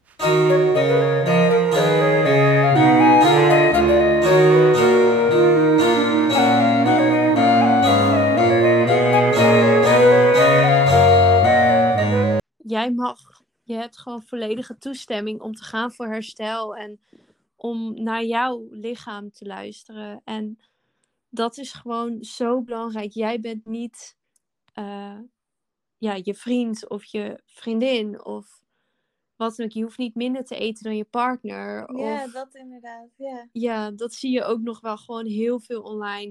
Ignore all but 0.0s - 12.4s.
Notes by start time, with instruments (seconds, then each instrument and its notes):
0.20 harpsichord D#4 F#4 A#4, flute F#4, recorder D#5
0.24 cello D#3, harpsichord D#3
0.49 recorder C#5
0.75 cello C#3, harpsichord C#3, flute A#4, recorder D#5
0.89 recorder B4
1.02 recorder C#5
1.25 cello F3, harpsichord F3, flute A#4, recorder D#5
1.50 recorder A#4
1.72 harpsichord F4 G#4 B4
1.76 cello D#3, harpsichord D#3, flute G#4, recorder C#5
1.80 recorder B4
2.01 recorder C#5
2.26 cello C#3, harpsichord C#3, flute G#4, recorder D#5
2.64 recorder F5
2.75 cello B2, harpsichord B2, flute D#4, recorder F#5
3.00 recorder G#5
3.21 harpsichord F4 G#4 A#4
3.25 cello D3, harpsichord D3, flute F4, recorder F5
3.50 recorder D#5
3.74 cello D2, harpsichord D2, flute F4, recorder F5
3.88 recorder D5
4.00 recorder D#5
4.22 harpsichord D#4 F#4 A#4, recorder C#5
4.26 cello D#3, harpsichord D#3, flute F#4
4.53 recorder B4
4.74 harpsichord D#4 F#4 A#4
4.78 cello A#2, harpsichord A#2, flute F#4, recorder A#4
5.30 cello D#3, harpsichord D#3, flute F4
5.57 flute D#4
5.78 harpsichord D4 F4 A#4, flute F4
5.82 cello A#2, harpsichord A#2
5.96 flute D4
6.09 flute D#4
6.30 harpsichord C#4 F#4 A#4
6.34 cello A#2, harpsichord A#2, flute C#4, recorder G#5
6.38 recorder F#5
6.60 recorder F5
6.85 cello B2, harpsichord B2, flute D#4, recorder F#5
6.99 recorder C#5
7.11 recorder D#5
7.35 cello A#2, harpsichord A#2, flute C#4, recorder F5
7.61 recorder F#5 G#5
7.83 cello G#2, harpsichord C#4 G#4 B4
7.87 harpsichord G#2, recorder F5
8.12 recorder E5
8.17 recorder D#5
8.37 cello A#2, harpsichord A#2, flute F4, recorder F5
8.50 recorder C#5
8.62 recorder D#5
8.86 cello B2, harpsichord B2, flute G#4, recorder F5
9.13 recorder G#5
9.33 harpsichord C#4 F#4 A#4
9.37 cello A#2, harpsichord A#2, recorder D#5
9.62 recorder C#5
9.83 cello B2, harpsichord B3 D#4 G#4, recorder D#5
9.87 harpsichord B2, flute B4
10.00 recorder B4
10.12 recorder C#5
10.34 cello C#3, harpsichord B3 C#4 G#4, recorder D#5
10.39 harpsichord C#3
10.64 recorder F#5
10.68 recorder F5
10.86 cello F#2, harpsichord A#3 C#4 A#4
10.91 harpsichord F#2, flute A#4, recorder F5
11.44 cello A#2, harpsichord A#2, flute D#5, recorder F#5
11.70 flute C#5
11.96 cello G#2, harpsichord G#2, flute D#5
12.11 flute B4
12.23 flute C#5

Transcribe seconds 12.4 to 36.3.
jij mag, je hebt gewoon volledige toestemming om te gaan voor herstel. En om naar jouw lichaam te luisteren. En dat is gewoon zo belangrijk. Jij bent niet eh, ja, je vriend of je vriendin of wat dan ook. Je hoeft niet minder te eten dan je partner. Ja, of, dat inderdaad. Ja. ja, dat zie je ook nog wel gewoon heel veel online.